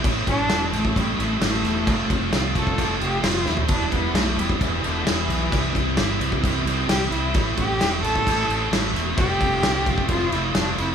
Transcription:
<<
  \new Staff \with { instrumentName = "Cello" } { \time 4/4 \key a \minor \tempo 4 = 132 r8 d'4 a8 g8 a8 a4~ | a4 r8 a'4 g'8 f'8 e'8 | d'8 b8 a8 g8 e8 d8 e4~ | e4 r2 g'8 e'8~ |
e'8 g'4 a'2 r8 | g'2 f'8 e'8 d'8 e'8 | }
  \new Staff \with { instrumentName = "Distorted electric guitar" } { \time 4/4 \key a \minor <a, e a c' e'>8 <a c' e'>8 <e a c' e'>8 <a c' e'>8 <a, e a c' e'>8 <a c' e'>8 <e a c' e'>4 | <f a c' f'>8 <a c' f'>8 <f a c' f'>8 <a c' f'>8 <f a c' f'>8 <a c' f'>8 <f a c' f'>4 | <e g b e'>8 <g b e'>8 <e g b e'>8 <g b e'>8 <e g b e'>8 <g b e'>8 <e g b e'>4 | <c e g c' e'>8 <g c' e'>8 <e g c' e'>8 <g c' e'>8 <c e g c' e'>8 <g c' e'>8 <e g c' e'>4 |
<a, e a c' e'>8 <a c' e'>8 <e a c' e'>8 <a c' e'>8 <a, e a c' e'>8 <a c' e'>8 <e a c' e'>4 | <f a c' f'>8 <a c' f'>8 <f a c' f'>8 <a c' f'>8 <f a c' f'>8 <a c' f'>8 <f a c' f'>4 | }
  \new Staff \with { instrumentName = "Distorted electric guitar" } { \time 4/4 \key a \minor <a, e a c' e'>4 <a, e a c' e'>8 <a c' e'>4 <a c' e'>8 <e a c' e'>4 | <f a c' f'>4 <f a c' f'>8 <a c' f'>4 <a c' f'>8 <f a c' f'>4 | <e g b e'>4 <e g b e'>8 <g b e'>4 <g b e'>8 <e g b e'>4 | <c e g c' e'>4 <c e g c' e'>8 <g c' e'>4 <g c' e'>8 <e g c' e'>4 |
<a, e a c' e'>4 <a, e a c' e'>8 <a c' e'>4 <a c' e'>8 <e a c' e'>4 | <f a c' f'>4 <f a c' f'>8 <a c' f'>4 <a c' f'>8 <f a c' f'>4 | }
  \new Staff \with { instrumentName = "Fingered electric bass" } { \clef bass \time 4/4 \key a \minor a,,8 a,,8 e,,8 a,,8 a,,8 a,,8 a,,8 e,,8 | f,,8 f,,8 c,8 f,,8 f,,8 f,,8 f,,8 dis,8 | e,,8 e,,8 b,,8 e,,8 e,,8 e,,8 e,,8 b,,8 | c,8 c,8 g,,8 c,8 c,8 c,8 c,8 c,8 |
a,,8 a,,8 e,,8 a,,8 a,,8 a,,8 a,,8 e,,8 | f,,8 f,,8 c,8 f,,8 f,,8 f,,8 f,,8 f,,8 | }
  \new DrumStaff \with { instrumentName = "Drums" } \drummode { \time 4/4 <cymc bd>8 <cymc bd>8 <cymc sn>8 cymc16 bd16 <cymc bd>8 cymc8 <cymc sn>16 sn16 <cymc sn>8 | <cymc bd>8 <cymc bd>8 <cymc sn>8 <cymc bd>16 bd16 <cymc bd>8 cymc8 <cymc sn>8 sn16 tomfh16 | <cymc bd>8 <cymc bd>8 <cymc sn>8 cymc16 bd16 <cymc bd>8 cymc8 <cymc sn>8 cymc8 | <cymc bd>8 <cymc bd>8 <cymc sn>8 cymc16 bd16 <cymc bd>8 cymc8 <cymc sn>16 sn16 cymc8 |
<cymc bd>8 <cymc bd>8 <cymc sn>8 cymc16 bd16 <cymc bd>8 cymc8 <cymc sn>8 <cymc sn>8 | <cymc bd>8 <cymc bd>8 <cymc sn>8 <cymc bd>16 bd16 <cymc bd>8 cymc8 <cymc sn>8 cymc8 | }
>>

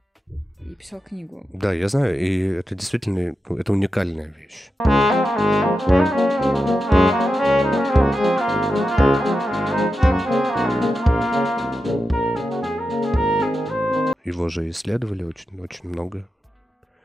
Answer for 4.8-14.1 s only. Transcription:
<<
  \new Staff \with { instrumentName = "Trumpet" } { \time 2/4 \key bes \minor \tempo 4 = 116 r2 | r2 | des'8 ges'16 aes'16 bes'8 c''16 bes'16 | aes'16 ges'16 aes'8 f'8 f'16 ges'16 |
f'8 aes'16 ges'16 f'8 c''16 r16 | ges'16 ges'16 aes'8 ges'16 f'8 f'16 | f'4. r8 | r2 |
r2 | }
  \new Staff \with { instrumentName = "Flugelhorn" } { \time 2/4 \key bes \minor aes8 c'16 bes16 aes8 bes16 c'16 | des'16 ees'16 des'8 c'16 bes16 bes8 | aes8 bes16 c'16 des'8 ees'16 des'16 | c'16 bes16 c'8 bes8 aes16 bes16 |
aes8 c'16 bes16 aes8 ees'16 r16 | c'16 bes16 c'8 bes16 aes8 aes16 | bes4. r8 | bes'8 aes'16 ges'16 aes'16 bes'8 aes'16 |
bes'8 aes'16 aes'16 c''4 | }
  \new Staff \with { instrumentName = "Euphonium" } { \time 2/4 \key bes \minor r8 aes8 r8 aes8 | r8 bes8 r8 bes8 | r8 bes8 r8 bes8 | r8 aes8 r8 aes8 |
r8 aes8 r8 aes8 | r8 bes8 r8 bes8 | r8 bes8 r8 bes8 | r8 bes8 r8 bes8 |
r8 c'8 r8 c'8 | }
  \new Staff \with { instrumentName = "Euphonium" } { \clef bass \time 2/4 \key bes \minor r8 f8 r8 f8 | r8 ges8 r8 ges8 | r8 ges8 r8 ges8 | r8 f8 r8 f8 |
r8 f8 r8 f8 | r8 des8 r8 des8 | r8 des8 r8 des8 | r8 des8 r8 des8 |
r8 ees8 r8 ees8 | }
  \new Staff \with { instrumentName = "Tuba" } { \clef bass \time 2/4 \key bes \minor des,8 r8 aes,,4 | ges,8 r8 des,4 | ges,8 r8 des,4 | des,8 r8 aes,,4 |
des,8 r8 aes,,4 | ges,8 r8 ces,4 | bes,,8 r8 c,8 bes,,8 | bes,,4 f,4 |
aes,,4 a,,4 | }
  \new DrumStaff \with { instrumentName = "Drums" } \drummode { \time 2/4 bd16 sn16 sn16 sn16 sn16 sn8 sn16 | bd16 sn16 sn16 sn16 sn16 sn16 sn16 sn16 | bd16 sn16 sn16 sn16 sn16 sn16 sn16 sn16 | bd16 sn16 sn16 sn16 sn16 sn16 sn16 sn16 |
bd16 sn16 sn16 sn16 sn16 sn16 sn16 sn16 | bd16 sn16 sn16 sn16 sn16 sn16 sn16 sn16 | bd16 sn16 sn16 sn16 sn16 sn16 sn8 | bd8 sn16 sn16 sn8 sn16 sn16 |
bd8 sn16 sn16 sn8 sn16 sn16 | }
>>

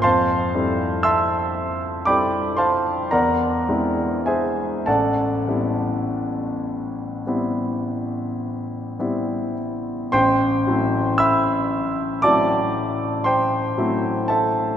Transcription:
\new Staff \with { instrumentName = "Grand piano" } { \time 9/8 \key a \dorian \tempo 4. = 38 << { <c'' f'' a'' c'''>4 <e'' a'' c''' e'''>4 <d'' g'' b'' d'''>8 <c'' f'' a'' c'''>8 <bes' d'' fis'' bes''>4 <gis' bis' e'' gis''>8 | <a' d'' fis'' a''>1 r8 | <c'' g'' c'''>4 <e'' b'' e'''>4 <d'' a'' d'''>4 <c'' g'' c'''>4 <a' e'' a''>8 | } \\ { f,8 <g c' e' a'>4. <g c' e' a'>4 e,8 <gis bis d' e'>4 | a,,8 <g b c' e'>4. <g b c' e'>4. <g b c' e'>4 | a,,8 <fis a c' e'>4. <fis a c' e'>4. <fis a c' e'>4 | } >> }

